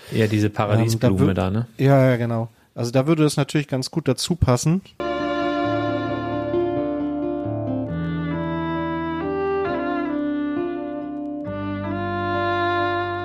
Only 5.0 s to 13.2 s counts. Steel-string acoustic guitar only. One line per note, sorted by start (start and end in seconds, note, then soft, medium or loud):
5.00 6.07 D2 medium
5.00 6.75 D3 medium
5.00 5.19 D4 medium
5.00 5.41 F4 medium
5.20 6.31 D4 medium
5.42 6.07 F4 medium
5.64 6.76 A2 medium
5.87 7.66 C4 medium
6.08 7.87 D2 medium
6.08 6.52 F4 medium
6.32 6.99 D4 medium
6.54 7.21 F4 medium
6.76 9.67 D3 medium
7.00 7.83 D4 medium
7.22 7.83 F4 medium
7.44 7.88 A2 medium
7.67 7.83 C4 medium
7.88 9.62 E2 medium
8.34 8.77 D4 soft
8.78 9.23 D4 soft
9.23 9.69 D4 soft
9.66 11.45 D2 medium
9.66 13.25 D3 soft
9.66 11.41 C4 medium
9.66 10.12 D4 soft
10.12 11.01 D4 medium
10.57 11.41 F4 medium
11.01 11.90 D4 soft
11.45 13.25 G2 medium
11.91 12.34 D4 soft
12.35 12.79 D4 soft
12.79 13.25 D4 medium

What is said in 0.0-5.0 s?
ja, diese Paradiesblume Ähm, da, da, ne? Ja, ja, genau. Also da würde das natürlich ganz gut dazu passen.